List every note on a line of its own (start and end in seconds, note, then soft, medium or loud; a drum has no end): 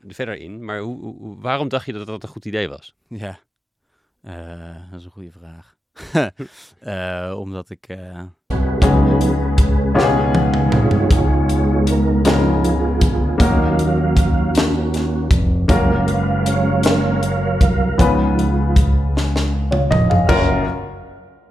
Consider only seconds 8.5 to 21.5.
8.50 8.79 C2 loud
8.50 8.83 B2 medium
8.50 8.77 G#3 medium
8.50 8.77 B3 medium
8.50 8.77 D#4 medium
8.50 8.77 F#4 medium
8.50 8.78 F#4 medium
8.50 8.77 G#4 medium
8.50 8.78 G#4 medium
8.50 8.80 B4 loud
8.80 9.92 C#2 loud
8.80 9.93 C#3 medium
8.80 9.32 F#3 medium
8.80 9.93 G#3 medium
8.80 9.32 B3 medium
8.80 9.93 B3 medium
8.80 10.68 C#4 medium
8.80 9.94 C#4 medium
8.80 9.32 D#4 medium
8.80 9.97 F#4 medium
8.80 10.68 G#4 medium
8.80 9.97 G#4 medium
8.80 10.78 B4 loud
8.80 kick loud
8.80 closed hi-hat medium
9.21 closed hi-hat medium
9.58 kick medium
9.58 closed hi-hat medium
9.94 10.69 C#2 loud
9.94 11.07 B2 medium
9.94 12.21 G#3 medium
9.94 12.21 B3 medium
9.94 12.21 C#4 medium
9.94 12.22 D#4 medium
9.94 12.22 F4 medium
9.94 10.03 G4 medium
9.99 snare medium
10.04 12.25 G#4 loud
10.35 high tom medium
10.54 mid tom medium
10.72 11.08 C2 loud
10.72 11.83 F4 medium
10.72 11.84 G#4 medium
10.72 11.92 C#5 loud
10.72 mid tom loud
10.91 floor tom loud
11.11 12.98 C#2 loud
11.11 kick loud
11.11 closed hi-hat medium
11.49 closed hi-hat medium
11.87 12.22 A#4 medium
11.87 closed hi-hat medium
12.24 13.36 C#3 medium
12.24 12.76 F3 medium
12.24 13.40 G#3 medium
12.24 13.36 B3 medium
12.24 13.40 B3 medium
12.24 13.37 C#4 medium
12.24 12.76 D#4 medium
12.24 13.40 F4 medium
12.24 13.36 F4 medium
12.24 13.37 G#4 loud
12.24 13.40 A#4 medium
12.24 snare loud
12.24 closed hi-hat medium
12.64 closed hi-hat medium
13.01 13.37 D2 medium
13.01 kick loud
13.01 closed hi-hat medium
13.38 15.27 D#2 medium
13.38 14.50 D#3 medium
13.38 14.51 F#3 medium
13.38 15.64 A#3 medium
13.38 15.28 A#3 medium
13.38 15.65 C#4 medium
13.38 15.28 C#4 medium
13.38 15.65 D#4 medium
13.38 15.65 F#4 medium
13.38 15.28 F#4 medium
13.38 15.66 A#4 medium
13.38 14.51 F5 medium
13.38 kick loud
13.38 closed hi-hat medium
13.79 closed hi-hat medium
14.17 kick loud
14.17 closed hi-hat medium
14.55 snare loud
14.55 closed hi-hat medium
14.94 snare soft
14.94 closed hi-hat medium
15.31 15.66 F1 loud
15.31 kick loud
15.31 closed hi-hat medium
15.68 17.56 F#1 loud
15.68 17.94 F#3 medium
15.68 16.82 G#3 medium
15.68 17.94 A#3 medium
15.68 17.94 C#4 medium
15.68 16.80 C#4 medium
15.68 17.95 F4 medium
15.68 17.95 F#4 medium
15.68 15.97 A#4 loud
15.68 17.95 A#4 medium
15.68 17.94 F5 medium
15.68 kick loud
15.68 closed hi-hat medium
15.99 16.07 A#4 medium
16.08 16.44 B4 loud
16.08 closed hi-hat medium
16.46 16.82 C#5 loud
16.46 closed hi-hat medium
16.83 17.18 G#3 soft
16.83 17.18 A#3 medium
16.83 17.18 C#4 medium
16.83 17.59 A#4 medium
16.83 17.62 C#5 loud
16.83 snare loud
16.83 closed hi-hat medium
17.23 closed hi-hat medium
17.60 17.96 C2 loud
17.60 17.99 A#4 loud
17.60 kick loud
17.60 closed hi-hat medium
17.97 19.86 C#2 medium
17.97 19.09 C#3 medium
17.97 18.49 F3 medium
17.97 19.09 G#3 medium
17.97 20.24 B3 medium
17.97 18.49 B3 medium
17.97 20.24 C#4 medium
17.97 18.50 D#4 medium
17.97 18.80 F4 medium
17.97 19.49 F4 medium
17.97 19.49 G#4 medium
17.97 19.49 B4 medium
17.97 kick loud
17.97 closed hi-hat medium
18.39 closed hi-hat medium
18.76 kick loud
18.76 closed hi-hat medium
19.17 snare medium
19.36 snare medium
19.71 19.89 F4 soft
19.71 19.89 C#5 medium
19.71 mid tom medium
19.91 20.25 F1 loud
19.91 20.08 D#5 medium
19.91 mid tom loud
20.10 20.46 G#4 medium
20.10 20.46 F5 medium
20.10 floor tom medium
20.27 20.64 F#1 medium
20.27 20.64 F#2 medium
20.27 20.64 F#3 medium
20.27 20.63 A#3 medium
20.27 20.63 C#4 medium
20.27 20.64 C#4 medium
20.27 20.64 F4 medium
20.27 20.64 F#4 medium
20.27 20.63 A#4 medium
20.27 20.64 A#4 medium
20.27 20.63 F5 medium
20.27 kick medium
20.27 crash medium